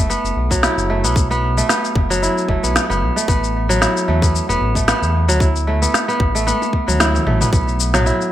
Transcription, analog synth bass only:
Already playing: F#1
0.24 F#1
0.36 B1
0.78 F#1
1.04 B1
1.96 F#1
2.49 F#1
2.64 B1
2.90 F#1
3.02 B1
3.28 A1
4.08 E2
4.49 E1
4.61 A1
5.02 E2
5.29 D2
6.20 A1
6.88 D2
7.27 A1
7.53 B1

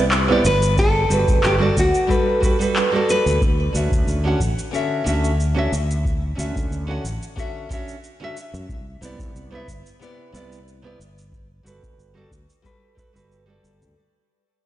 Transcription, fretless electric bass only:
Already playing: C2
0.45 G1
1.10 G1
1.28 G1
1.44 G1
1.77 D2
3.26 D2
3.42 D2
3.75 D2
3.92 D2
4.07 D2
4.40 A1
5.06 D2
5.72 D2
6.38 D2
6.56 D2
6.71 D2
7.04 A1
8.54 F#2
8.69 C2
9.02 C2
9.19 C2
9.35 C2
9.68 G1
10.33 C2
10.99 G1
11.65 G1
11.83 G1
11.98 G1
12.31 D2
13.15 G1
13.64 G1
13.82 D2

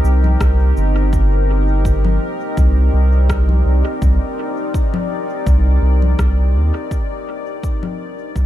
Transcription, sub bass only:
0.04 C2
0.40 C2
0.77 G1
2.57 C2
2.93 C2
3.66 C2
4.02 C2
5.46 C2
5.82 C2
6.19 C2
6.55 D#2
8.36 C2

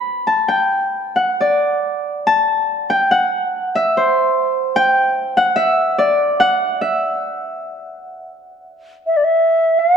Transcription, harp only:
Already playing: B5
0.27 A5
0.48 G5
1.16 F#5
1.41 D5
2.27 A5
2.90 G5
3.11 F#5
3.75 E5
3.97 C5
4.76 G5
5.37 F#5
5.56 E5
5.98 D5
6.40 F#5
6.81 E5

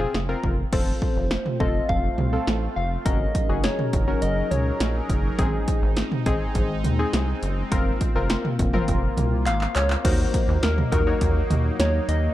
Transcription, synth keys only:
0.00 C4 F4 G#4
0.29 C4 F4 A#4
0.73 C4 F4 A4
1.60 C4 F4 A4
2.33 C4 F4 A4
3.06 C#4 F#4 A#4
3.49 C#4 F#4 G#4
4.08 C#4 F#4 A#4
5.39 C4 D#4 G#4
6.26 C4 D#4 G#4
6.99 C4 D#4 G#4
7.72 C4 F4 A#4
8.16 C4 F4 A#4
8.74 C4 F4 A#4
10.05 D#4 F#4 A#4
10.92 D#4 F#4 A#4
11.07 D#4 F#4 C#5

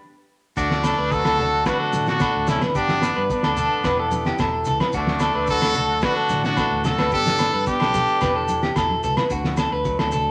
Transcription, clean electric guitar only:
0.57 F#4
0.85 A4
0.98 B4
1.26 A4
1.39 A4
1.66 B4
1.80 A4
2.08 F#4
2.22 A4
2.49 A4
2.62 B4
2.76 G4
3.03 muted clean electric guitar stroke
3.16 B4
3.44 A4
3.58 A4
3.85 B4
3.99 A4
4.26 G4
4.40 A4
4.68 A4
4.81 B4
4.94 F#4
5.22 A4
5.35 B4
5.62 A4
5.76 A4
6.03 B4
6.16 A4
6.44 F#4
6.57 A4
6.85 A4
6.99 B4
7.13 G4
7.40 A4
7.54 B4
7.81 A4
7.95 A4
8.22 B4
8.36 A4
8.63 G4
8.77 A4
9.04 A4
9.18 B4
9.32 F#4
9.59 A4
9.72 B4
10.00 A4
10.12 A4

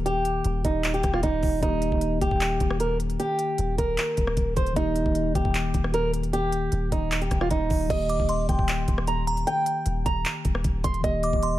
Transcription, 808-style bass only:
Already playing: D#1
0.45 D#1
0.65 D#1
1.04 D#1
1.23 D#1
1.43 D#1
1.63 D#1
1.92 D#1
2.22 D#1
2.61 D#1
3.59 D#1
3.78 D#1
4.18 D#1
4.37 D#1
4.57 D#1
4.76 D#1
5.06 D#1
5.35 D#1
5.74 D#1
6.72 D#1
6.92 D#1
7.31 D#1
7.51 D#1
7.70 D#1
7.90 D#1
8.20 D#1
8.49 D#1
8.88 D#1
9.86 D#1
10.06 D#1
10.45 D#1
10.65 D#1
10.84 D#1
11.04 D#1
11.33 D#1

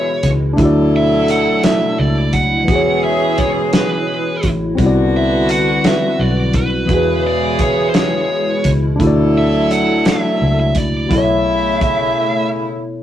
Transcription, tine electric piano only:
Already playing: E3 B3 F#4 G#4 B4
0.53 A3 D4
0.59 E4 F#4
0.65 D5
2.64 E3 B3
2.70 F#4 G#4
2.75 C#5
4.75 G3 C4
4.80 B3 E4
4.84 F#4 D5
6.85 E3 B3
6.91 F#4 G#4
6.97 B4
8.96 A3 D4
9.01 E4 F#4
9.07 D5
11.07 B2 B3
11.12 E4 A4
11.18 C#5

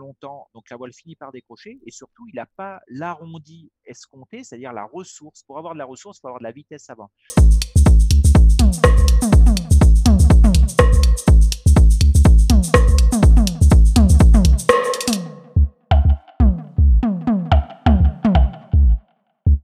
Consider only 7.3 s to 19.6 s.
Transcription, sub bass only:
7.76 C#2
8.11 C#2
8.24 C#2
8.59 B1
8.98 C#2
9.08 G#1
9.71 C#2
10.06 C#2
10.20 C#2
10.55 B1
10.93 C#2
11.03 G#1
11.66 C#2
12.01 C#2
12.15 C#2
12.50 B1
12.88 C#2
12.99 G#1
13.61 C#2
13.96 C#2
14.10 C#2
14.45 B1
15.56 C#2
15.91 C#2
16.05 C#2
16.40 B1
16.78 C#2
16.89 G#1
17.52 C#2
17.86 C#2
18.00 C#2
18.35 B1
18.73 C#2
18.84 G#1
19.46 C#2

